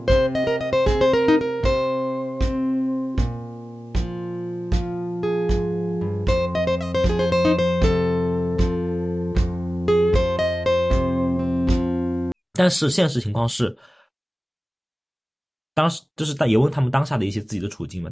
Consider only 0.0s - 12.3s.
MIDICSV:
0, 0, Header, 1, 3, 480
1, 0, Start_track
1, 0, Tempo, 772201
1, 63, Time_signature, 4, 2, 24, 8
1, 7658, End_track
2, 0, Start_track
2, 0, Title_t, "Steel-string acoustic guitar"
2, 0, Program_c, 0, 25
2, 48, Note_on_c, 0, 72, 99
2, 68, Note_on_c, 0, 48, 78
2, 158, Note_off_c, 0, 72, 0
2, 218, Note_on_c, 0, 75, 98
2, 292, Note_on_c, 0, 70, 95
2, 344, Note_off_c, 0, 70, 0
2, 368, Note_off_c, 0, 75, 0
2, 377, Note_on_c, 0, 75, 84
2, 450, Note_off_c, 0, 75, 0
2, 452, Note_on_c, 0, 72, 87
2, 526, Note_off_c, 0, 72, 0
2, 536, Note_on_c, 0, 68, 100
2, 542, Note_on_c, 0, 60, 63
2, 629, Note_on_c, 0, 72, 94
2, 642, Note_off_c, 0, 68, 0
2, 695, Note_off_c, 0, 72, 0
2, 705, Note_on_c, 0, 70, 101
2, 795, Note_off_c, 0, 60, 0
2, 798, Note_on_c, 0, 63, 105
2, 836, Note_off_c, 0, 63, 0
2, 852, Note_off_c, 0, 70, 0
2, 876, Note_on_c, 0, 70, 96
2, 1007, Note_off_c, 0, 48, 0
2, 1014, Note_on_c, 0, 48, 64
2, 1028, Note_on_c, 0, 72, 100
2, 1030, Note_off_c, 0, 70, 0
2, 1496, Note_on_c, 0, 60, 66
2, 1958, Note_off_c, 0, 60, 0
2, 1977, Note_on_c, 0, 46, 79
2, 1978, Note_off_c, 0, 48, 0
2, 1985, Note_off_c, 0, 72, 0
2, 2453, Note_on_c, 0, 53, 71
2, 2936, Note_off_c, 0, 53, 0
2, 2936, Note_on_c, 0, 53, 60
2, 3252, Note_on_c, 0, 68, 63
2, 3410, Note_off_c, 0, 46, 0
2, 3413, Note_on_c, 0, 44, 67
2, 3724, Note_off_c, 0, 44, 0
2, 3738, Note_on_c, 0, 43, 66
2, 3882, Note_off_c, 0, 68, 0
2, 3899, Note_off_c, 0, 43, 0
2, 3902, Note_on_c, 0, 41, 81
2, 3906, Note_on_c, 0, 72, 103
2, 4006, Note_off_c, 0, 72, 0
2, 4072, Note_on_c, 0, 75, 100
2, 4090, Note_off_c, 0, 53, 0
2, 4145, Note_off_c, 0, 75, 0
2, 4148, Note_on_c, 0, 72, 99
2, 4190, Note_off_c, 0, 72, 0
2, 4231, Note_on_c, 0, 75, 97
2, 4315, Note_off_c, 0, 75, 0
2, 4317, Note_on_c, 0, 72, 107
2, 4374, Note_on_c, 0, 53, 61
2, 4377, Note_off_c, 0, 72, 0
2, 4410, Note_on_c, 0, 68, 99
2, 4471, Note_on_c, 0, 72, 109
2, 4497, Note_off_c, 0, 68, 0
2, 4534, Note_off_c, 0, 72, 0
2, 4551, Note_on_c, 0, 72, 115
2, 4630, Note_on_c, 0, 63, 97
2, 4671, Note_off_c, 0, 63, 0
2, 4693, Note_off_c, 0, 72, 0
2, 4715, Note_on_c, 0, 72, 106
2, 4858, Note_on_c, 0, 48, 64
2, 4867, Note_off_c, 0, 72, 0
2, 4873, Note_on_c, 0, 69, 113
2, 5334, Note_off_c, 0, 53, 0
2, 5336, Note_on_c, 0, 53, 68
2, 5338, Note_off_c, 0, 48, 0
2, 5808, Note_off_c, 0, 41, 0
2, 5811, Note_on_c, 0, 41, 80
2, 5825, Note_off_c, 0, 69, 0
2, 6142, Note_on_c, 0, 68, 107
2, 6289, Note_off_c, 0, 53, 0
2, 6296, Note_on_c, 0, 53, 66
2, 6300, Note_off_c, 0, 68, 0
2, 6312, Note_on_c, 0, 72, 110
2, 6454, Note_off_c, 0, 72, 0
2, 6457, Note_on_c, 0, 75, 109
2, 6617, Note_off_c, 0, 75, 0
2, 6627, Note_on_c, 0, 72, 109
2, 6777, Note_on_c, 0, 48, 67
2, 7082, Note_on_c, 0, 60, 50
2, 7102, Note_off_c, 0, 72, 0
2, 7249, Note_off_c, 0, 53, 0
2, 7256, Note_on_c, 0, 53, 71
2, 7257, Note_off_c, 0, 48, 0
2, 7658, Note_off_c, 0, 41, 0
2, 7658, Note_off_c, 0, 53, 0
2, 7658, Note_off_c, 0, 60, 0
2, 7658, End_track
3, 0, Start_track
3, 0, Title_t, "Drums"
3, 59, Note_on_c, 9, 36, 69
3, 122, Note_off_c, 9, 36, 0
3, 538, Note_on_c, 9, 36, 64
3, 601, Note_off_c, 9, 36, 0
3, 1017, Note_on_c, 9, 36, 62
3, 1080, Note_off_c, 9, 36, 0
3, 1496, Note_on_c, 9, 36, 65
3, 1558, Note_off_c, 9, 36, 0
3, 1975, Note_on_c, 9, 36, 68
3, 2037, Note_off_c, 9, 36, 0
3, 2454, Note_on_c, 9, 36, 62
3, 2516, Note_off_c, 9, 36, 0
3, 2933, Note_on_c, 9, 36, 68
3, 2995, Note_off_c, 9, 36, 0
3, 3414, Note_on_c, 9, 36, 64
3, 3477, Note_off_c, 9, 36, 0
3, 3897, Note_on_c, 9, 36, 65
3, 3959, Note_off_c, 9, 36, 0
3, 4378, Note_on_c, 9, 36, 64
3, 4440, Note_off_c, 9, 36, 0
3, 4859, Note_on_c, 9, 36, 74
3, 4922, Note_off_c, 9, 36, 0
3, 5340, Note_on_c, 9, 36, 71
3, 5402, Note_off_c, 9, 36, 0
3, 5822, Note_on_c, 9, 36, 71
3, 5884, Note_off_c, 9, 36, 0
3, 6302, Note_on_c, 9, 36, 70
3, 6364, Note_off_c, 9, 36, 0
3, 6783, Note_on_c, 9, 36, 71
3, 6845, Note_off_c, 9, 36, 0
3, 7264, Note_on_c, 9, 36, 71
3, 7326, Note_off_c, 9, 36, 0
3, 7658, End_track
0, 0, End_of_file